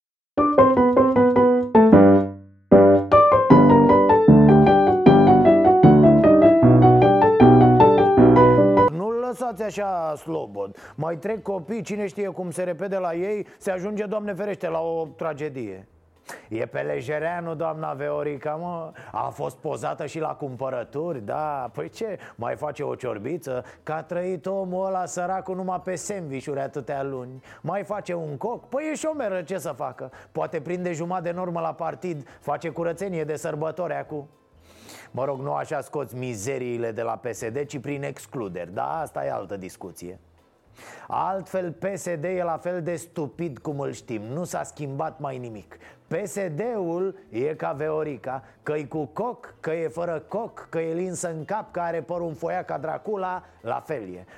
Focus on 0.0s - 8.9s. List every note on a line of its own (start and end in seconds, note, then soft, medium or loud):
0.37 0.48 D4 medium
0.37 0.48 D5 medium
0.37 0.48 D6 medium
0.58 0.68 C4 medium
0.58 0.69 C5 medium
0.58 0.69 C6 medium
0.77 0.87 B3 medium
0.77 0.88 B4 medium
0.77 0.87 B5 medium
0.96 1.07 C4 medium
0.96 1.07 C5 medium
0.96 1.07 C6 medium
1.16 1.26 B3 medium
1.16 1.26 B4 medium
1.16 1.27 B5 medium
1.36 1.57 B3 medium
1.36 1.57 B4 medium
1.36 1.57 B5 medium
1.75 1.85 A3 medium
1.75 1.85 A4 medium
1.75 1.85 A5 medium
1.92 2.14 G2 medium
1.92 2.14 G3 medium
1.92 2.14 D4 medium
1.92 2.14 B4 medium
2.71 2.93 G2 medium
2.71 2.93 G3 medium
2.71 2.93 D4 medium
2.71 2.93 B4 medium
3.12 3.30 D5 medium
3.12 3.31 D6 medium
3.32 3.50 C5 medium
3.32 3.50 C6 medium
3.50 3.83 G1 medium
3.50 3.83 G2 medium
3.50 3.69 B4 medium
3.50 3.69 B5 medium
3.70 3.88 A#4 medium
3.70 3.89 A#5 medium
3.89 4.11 G3 soft
3.89 4.11 D4 soft
3.89 4.08 B4 medium
3.89 4.08 B5 medium
4.09 4.45 A4 medium
4.09 4.46 A5 medium
4.28 4.61 D2 medium
4.28 4.61 D3 medium
4.49 4.66 G4 medium
4.49 4.65 G5 medium
4.67 4.88 G3 soft
4.67 4.88 D4 soft
4.67 4.85 G4 medium
4.67 4.86 G5 medium
4.87 5.05 F#4 soft
4.87 5.06 F#5 medium
5.06 5.39 G1 medium
5.06 5.39 G2 medium
5.06 5.24 G4 medium
5.06 5.25 G5 medium
5.27 5.45 F#4 medium
5.27 5.45 F#5 medium
5.45 5.67 G3 soft
5.45 5.67 D4 soft
5.45 5.63 E4 medium
5.45 5.64 E5 medium
5.65 5.83 F#4 medium
5.65 5.82 F#5 medium
5.83 6.16 D2 medium
5.83 6.17 D3 medium
5.83 6.02 F#4 medium
5.83 6.03 F#5 medium
6.03 6.22 E4 soft
6.03 6.23 E5 medium
6.24 6.45 G3 soft
6.24 6.45 D4 soft
6.24 6.42 D#4 medium
6.24 6.42 D#5 medium
6.42 6.79 E4 medium
6.42 6.73 E5 medium
6.62 6.95 B1 medium
6.62 6.95 B2 medium
6.82 7.00 F#4 medium
6.82 7.01 F#5 medium
7.02 7.23 G3 soft
7.02 7.23 D4 soft
7.02 7.20 G4 medium
7.02 7.20 G5 medium
7.22 7.40 A4 medium
7.22 7.40 A5 medium
7.40 7.73 B1 medium
7.40 7.73 B2 medium
7.40 7.58 G4 medium
7.40 7.59 G5 medium
7.61 7.78 F#4 medium
7.61 7.79 F#5 medium
7.80 8.01 G3 soft
7.80 8.01 D4 soft
7.80 7.97 A4 medium
7.80 7.98 A5 medium
7.98 8.34 G4 medium
7.98 8.34 G5 medium
8.17 8.50 B1 medium
8.17 8.50 B2 medium
8.36 8.73 B4 medium
8.36 8.73 B5 medium
8.58 8.78 G3 soft
8.58 8.79 D4 medium
8.77 8.88 B4 medium
8.77 8.88 B5 medium